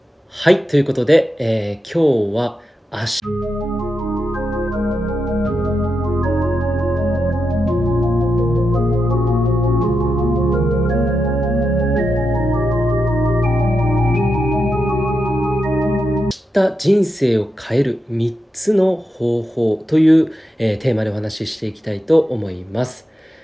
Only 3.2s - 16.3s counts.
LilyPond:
<<
  \new Staff \with { instrumentName = "Pipe organ" } { \time 3/4 \key des \major \tempo 4 = 83 << { aes'4. c''8 bes'4 | aes'4 des''4. r8 | f'4. aes'8 ges'4 | f'4 bes'8 des''4. |
ees''2 g''4 | aes''2 ees''8 r8 | } \\ { des,16 aes16 des'16 f'16 ees'16 f'16 des'16 f'16 aes16 f16 des'16 aes16 | f,16 aes16 des'16 f'16 ees'16 f'16 des'16 f'16 aes16 f16 des'16 aes16 | bes,16 des'16 bes16 f16 ees16 f16 bes16 f16 des'16 bes16 f16 des'16 | des16 des'16 bes16 f16 ees16 f16 bes16 f16 des'16 bes16 f16 des'16 |
bes,16 des'16 ees'16 g'16 f'16 g'16 ees'16 g'16 des'16 g16 ees'16 des'16 | c16 ees'16 aes16 aes'16 ges'16 aes'16 ees'16 aes'16 ees'16 aes16 ees'16 aes16 | } >> }
  \new Staff \with { instrumentName = "Pipe organ" } { \clef bass \time 3/4 \key des \major des,,2. | f,,2. | bes,,2. | des,2. |
bes,,2. | c,2. | }
>>